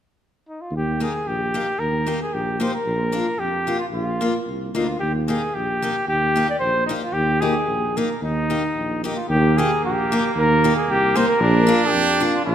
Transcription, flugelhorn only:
0, 0, Header, 1, 2, 480
1, 0, Start_track
1, 0, Key_signature, -3, "major"
1, 0, Tempo, 536673
1, 640, Time_signature, 2, 2, 24, 8
1, 8798, Tempo, 525855
1, 11266, End_track
2, 0, Start_track
2, 0, Title_t, "Flugelhorn"
2, 0, Program_c, 0, 56
2, 436, Note_on_c, 0, 63, 45
2, 545, Note_on_c, 0, 65, 52
2, 558, Note_off_c, 0, 63, 0
2, 651, Note_off_c, 0, 65, 0
2, 683, Note_on_c, 0, 67, 68
2, 900, Note_off_c, 0, 67, 0
2, 919, Note_on_c, 0, 68, 71
2, 1137, Note_on_c, 0, 67, 83
2, 1150, Note_off_c, 0, 68, 0
2, 1603, Note_on_c, 0, 70, 82
2, 1616, Note_off_c, 0, 67, 0
2, 1970, Note_off_c, 0, 70, 0
2, 1985, Note_on_c, 0, 68, 66
2, 2087, Note_on_c, 0, 67, 72
2, 2100, Note_off_c, 0, 68, 0
2, 2335, Note_off_c, 0, 67, 0
2, 2340, Note_on_c, 0, 72, 63
2, 2445, Note_off_c, 0, 72, 0
2, 2451, Note_on_c, 0, 70, 79
2, 3033, Note_on_c, 0, 67, 85
2, 3046, Note_off_c, 0, 70, 0
2, 3391, Note_off_c, 0, 67, 0
2, 3397, Note_on_c, 0, 65, 60
2, 3450, Note_off_c, 0, 65, 0
2, 3513, Note_on_c, 0, 65, 74
2, 3961, Note_off_c, 0, 65, 0
2, 4253, Note_on_c, 0, 63, 50
2, 4360, Note_on_c, 0, 65, 52
2, 4373, Note_off_c, 0, 63, 0
2, 4460, Note_off_c, 0, 65, 0
2, 4465, Note_on_c, 0, 67, 76
2, 4583, Note_off_c, 0, 67, 0
2, 4722, Note_on_c, 0, 68, 72
2, 4957, Note_on_c, 0, 67, 82
2, 4971, Note_off_c, 0, 68, 0
2, 5431, Note_off_c, 0, 67, 0
2, 5437, Note_on_c, 0, 67, 96
2, 5776, Note_off_c, 0, 67, 0
2, 5808, Note_on_c, 0, 74, 70
2, 5858, Note_off_c, 0, 74, 0
2, 5900, Note_on_c, 0, 72, 94
2, 6132, Note_off_c, 0, 72, 0
2, 6137, Note_on_c, 0, 63, 53
2, 6195, Note_off_c, 0, 63, 0
2, 6277, Note_on_c, 0, 65, 79
2, 6374, Note_on_c, 0, 67, 94
2, 6387, Note_off_c, 0, 65, 0
2, 6623, Note_on_c, 0, 68, 76
2, 6636, Note_off_c, 0, 67, 0
2, 7128, Note_on_c, 0, 70, 56
2, 7142, Note_off_c, 0, 68, 0
2, 7354, Note_off_c, 0, 70, 0
2, 7363, Note_on_c, 0, 63, 81
2, 8057, Note_off_c, 0, 63, 0
2, 8082, Note_on_c, 0, 63, 48
2, 8185, Note_off_c, 0, 63, 0
2, 8190, Note_on_c, 0, 65, 58
2, 8304, Note_off_c, 0, 65, 0
2, 8309, Note_on_c, 0, 67, 86
2, 8562, Note_on_c, 0, 68, 80
2, 8575, Note_off_c, 0, 67, 0
2, 8794, Note_off_c, 0, 68, 0
2, 8809, Note_on_c, 0, 67, 74
2, 9253, Note_off_c, 0, 67, 0
2, 9296, Note_on_c, 0, 70, 102
2, 9628, Note_off_c, 0, 70, 0
2, 9640, Note_on_c, 0, 68, 81
2, 9772, Note_on_c, 0, 67, 103
2, 9786, Note_off_c, 0, 68, 0
2, 10007, Note_on_c, 0, 72, 76
2, 10021, Note_off_c, 0, 67, 0
2, 10112, Note_off_c, 0, 72, 0
2, 10117, Note_on_c, 0, 70, 95
2, 10649, Note_on_c, 0, 68, 70
2, 10663, Note_off_c, 0, 70, 0
2, 10689, Note_on_c, 0, 67, 87
2, 10702, Note_off_c, 0, 68, 0
2, 10972, Note_off_c, 0, 67, 0
2, 11086, Note_on_c, 0, 65, 73
2, 11180, Note_off_c, 0, 65, 0
2, 11186, Note_on_c, 0, 65, 87
2, 11266, Note_off_c, 0, 65, 0
2, 11266, End_track
0, 0, End_of_file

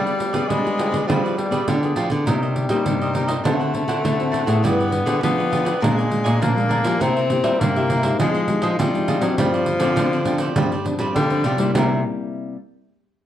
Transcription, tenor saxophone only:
0, 0, Header, 1, 2, 480
1, 0, Start_track
1, 0, Key_signature, -3, "minor"
1, 0, Tempo, 592885
1, 1835, Time_signature, 4, 2, 24, 8
1, 10734, End_track
2, 0, Start_track
2, 0, Title_t, "Tenor saxophone"
2, 0, Program_c, 0, 66
2, 0, Note_on_c, 0, 55, 115
2, 390, Note_on_c, 0, 56, 107
2, 402, Note_off_c, 0, 55, 0
2, 870, Note_on_c, 0, 53, 94
2, 882, Note_off_c, 0, 56, 0
2, 1109, Note_off_c, 0, 53, 0
2, 1113, Note_on_c, 0, 55, 93
2, 1562, Note_off_c, 0, 55, 0
2, 1831, Note_on_c, 0, 55, 106
2, 2761, Note_off_c, 0, 55, 0
2, 2792, Note_on_c, 0, 57, 99
2, 3765, Note_on_c, 0, 59, 116
2, 3777, Note_off_c, 0, 57, 0
2, 4232, Note_off_c, 0, 59, 0
2, 4237, Note_on_c, 0, 59, 106
2, 4724, Note_on_c, 0, 56, 100
2, 4736, Note_off_c, 0, 59, 0
2, 5196, Note_on_c, 0, 58, 108
2, 5208, Note_off_c, 0, 56, 0
2, 5681, Note_on_c, 0, 60, 116
2, 5693, Note_off_c, 0, 58, 0
2, 6154, Note_on_c, 0, 58, 104
2, 6166, Note_off_c, 0, 60, 0
2, 6629, Note_off_c, 0, 58, 0
2, 6634, Note_on_c, 0, 56, 108
2, 7082, Note_off_c, 0, 56, 0
2, 7116, Note_on_c, 0, 55, 89
2, 7600, Note_on_c, 0, 53, 114
2, 7612, Note_off_c, 0, 55, 0
2, 8818, Note_off_c, 0, 53, 0
2, 9025, Note_on_c, 0, 55, 118
2, 9476, Note_off_c, 0, 55, 0
2, 9502, Note_on_c, 0, 55, 83
2, 9730, Note_off_c, 0, 55, 0
2, 10734, End_track
0, 0, End_of_file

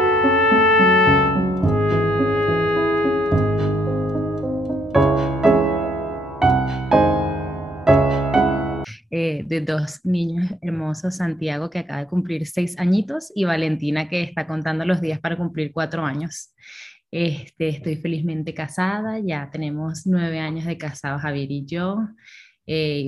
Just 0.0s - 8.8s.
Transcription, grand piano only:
0, 0, Header, 1, 2, 480
1, 0, Start_track
1, 0, Key_signature, 4, "minor"
1, 0, Tempo, 1113173
1, 703, Time_signature, 6, 3, 24, 8
1, 2142, Tempo, 980392
1, 3102, Tempo, 938967
1, 4082, End_track
2, 0, Start_track
2, 0, Title_t, "Grand piano"
2, 0, Program_c, 0, 0
2, 0, Control_c, 0, 64, 127
2, 0, Note_on_c, 0, 30, 54
2, 0, Note_on_c, 0, 54, 38
2, 0, Note_on_c, 0, 57, 44
2, 0, Note_on_c, 0, 61, 38
2, 0, Note_on_c, 0, 66, 43
2, 0, Note_on_c, 0, 69, 43
2, 55, Note_off_c, 0, 69, 0
2, 101, Note_off_c, 0, 61, 0
2, 101, Note_on_c, 0, 61, 42
2, 173, Note_off_c, 0, 66, 0
2, 221, Note_off_c, 0, 57, 0
2, 221, Note_on_c, 0, 57, 37
2, 292, Note_off_c, 0, 61, 0
2, 341, Note_off_c, 0, 54, 0
2, 341, Note_on_c, 0, 54, 33
2, 413, Note_off_c, 0, 57, 0
2, 460, Note_on_c, 0, 37, 37
2, 533, Note_off_c, 0, 54, 0
2, 583, Note_on_c, 0, 54, 33
2, 654, Note_off_c, 0, 37, 0
2, 688, Note_off_c, 0, 30, 0
2, 701, Note_on_c, 0, 32, 42
2, 704, Note_off_c, 0, 54, 0
2, 710, Control_c, 0, 64, 0
2, 808, Control_c, 0, 64, 127
2, 824, Note_on_c, 0, 52, 33
2, 945, Note_on_c, 0, 61, 33
2, 1020, Note_off_c, 0, 52, 0
2, 1070, Note_on_c, 0, 52, 31
2, 1141, Note_off_c, 0, 61, 0
2, 1191, Note_on_c, 0, 64, 34
2, 1264, Note_off_c, 0, 52, 0
2, 1312, Note_on_c, 0, 61, 32
2, 1384, Note_off_c, 0, 64, 0
2, 1414, Note_off_c, 0, 32, 0
2, 1428, Note_on_c, 0, 32, 44
2, 1432, Note_off_c, 0, 61, 0
2, 1441, Control_c, 0, 64, 0
2, 1536, Control_c, 0, 64, 127
2, 1546, Note_on_c, 0, 51, 35
2, 1667, Note_on_c, 0, 60, 34
2, 1741, Note_off_c, 0, 51, 0
2, 1789, Note_on_c, 0, 63, 32
2, 1863, Note_off_c, 0, 60, 0
2, 1909, Note_on_c, 0, 60, 37
2, 1984, Note_off_c, 0, 63, 0
2, 2024, Note_on_c, 0, 63, 36
2, 2097, Note_off_c, 0, 60, 0
2, 2123, Note_off_c, 0, 32, 0
2, 2132, Note_on_c, 0, 73, 69
2, 2136, Note_on_c, 0, 37, 51
2, 2137, Note_on_c, 0, 64, 53
2, 2138, Note_off_c, 0, 63, 0
2, 2138, Note_on_c, 0, 68, 55
2, 2151, Control_c, 0, 64, 0
2, 2229, Control_c, 0, 64, 127
2, 2364, Note_off_c, 0, 64, 0
2, 2364, Note_off_c, 0, 68, 0
2, 2371, Note_off_c, 0, 73, 0
2, 2371, Note_on_c, 0, 76, 71
2, 2373, Note_off_c, 0, 37, 0
2, 2375, Note_on_c, 0, 52, 39
2, 2377, Note_on_c, 0, 68, 55
2, 2378, Note_on_c, 0, 56, 40
2, 2379, Note_on_c, 0, 73, 52
2, 2381, Note_on_c, 0, 61, 45
2, 2839, Note_off_c, 0, 52, 0
2, 2840, Note_off_c, 0, 68, 0
2, 2841, Note_off_c, 0, 56, 0
2, 2841, Note_off_c, 0, 73, 0
2, 2842, Note_off_c, 0, 61, 0
2, 2852, Note_on_c, 0, 78, 81
2, 2856, Note_off_c, 0, 76, 0
2, 2857, Note_on_c, 0, 36, 53
2, 2872, Control_c, 0, 64, 0
2, 2967, Control_c, 0, 64, 127
2, 3093, Note_off_c, 0, 36, 0
2, 3095, Note_on_c, 0, 80, 76
2, 3097, Note_off_c, 0, 78, 0
2, 3101, Note_on_c, 0, 51, 38
2, 3101, Note_on_c, 0, 56, 38
2, 3101, Note_on_c, 0, 72, 60
2, 3101, Note_on_c, 0, 75, 53
2, 3103, Note_on_c, 0, 63, 43
2, 3568, Note_off_c, 0, 51, 0
2, 3568, Note_off_c, 0, 72, 0
2, 3568, Note_off_c, 0, 75, 0
2, 3569, Note_off_c, 0, 56, 0
2, 3569, Note_off_c, 0, 63, 0
2, 3583, Note_on_c, 0, 76, 80
2, 3586, Note_off_c, 0, 80, 0
2, 3589, Note_on_c, 0, 37, 54
2, 3589, Note_on_c, 0, 68, 61
2, 3589, Note_on_c, 0, 73, 57
2, 3599, Control_c, 0, 64, 0
2, 3691, Control_c, 0, 64, 127
2, 3811, Note_off_c, 0, 68, 0
2, 3811, Note_off_c, 0, 73, 0
2, 3820, Note_off_c, 0, 37, 0
2, 3822, Note_on_c, 0, 78, 81
2, 3824, Note_off_c, 0, 76, 0
2, 3826, Note_on_c, 0, 49, 36
2, 3830, Note_on_c, 0, 56, 39
2, 3830, Note_on_c, 0, 64, 39
2, 4082, Note_off_c, 0, 49, 0
2, 4082, Note_off_c, 0, 56, 0
2, 4082, Note_off_c, 0, 64, 0
2, 4082, Note_off_c, 0, 78, 0
2, 4082, End_track
0, 0, End_of_file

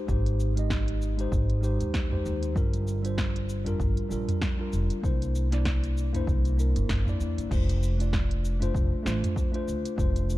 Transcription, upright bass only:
0, 0, Header, 1, 2, 480
1, 0, Start_track
1, 0, Tempo, 618557
1, 68, Time_signature, 4, 2, 24, 8
1, 8050, End_track
2, 0, Start_track
2, 0, Title_t, "Upright bass"
2, 0, Program_c, 0, 32
2, 66, Note_on_c, 0, 32, 96
2, 1000, Note_off_c, 0, 32, 0
2, 1023, Note_on_c, 0, 32, 91
2, 1367, Note_off_c, 0, 32, 0
2, 1405, Note_on_c, 0, 39, 76
2, 1720, Note_off_c, 0, 39, 0
2, 1752, Note_on_c, 0, 39, 94
2, 1956, Note_off_c, 0, 39, 0
2, 1983, Note_on_c, 0, 31, 100
2, 2918, Note_off_c, 0, 31, 0
2, 2947, Note_on_c, 0, 31, 84
2, 3062, Note_off_c, 0, 31, 0
2, 3187, Note_on_c, 0, 34, 81
2, 3303, Note_off_c, 0, 34, 0
2, 3671, Note_on_c, 0, 29, 78
2, 3784, Note_off_c, 0, 29, 0
2, 3907, Note_on_c, 0, 36, 92
2, 4840, Note_off_c, 0, 36, 0
2, 4869, Note_on_c, 0, 36, 91
2, 5210, Note_off_c, 0, 36, 0
2, 5246, Note_on_c, 0, 31, 82
2, 5344, Note_off_c, 0, 31, 0
2, 5348, Note_on_c, 0, 31, 85
2, 5463, Note_off_c, 0, 31, 0
2, 5587, Note_on_c, 0, 40, 85
2, 5703, Note_off_c, 0, 40, 0
2, 5725, Note_on_c, 0, 31, 76
2, 5810, Note_off_c, 0, 31, 0
2, 5828, Note_on_c, 0, 29, 95
2, 6761, Note_off_c, 0, 29, 0
2, 6788, Note_on_c, 0, 29, 87
2, 6903, Note_off_c, 0, 29, 0
2, 7027, Note_on_c, 0, 33, 90
2, 7142, Note_off_c, 0, 33, 0
2, 7510, Note_on_c, 0, 38, 74
2, 7624, Note_off_c, 0, 38, 0
2, 7744, Note_on_c, 0, 29, 92
2, 8050, Note_off_c, 0, 29, 0
2, 8050, End_track
0, 0, End_of_file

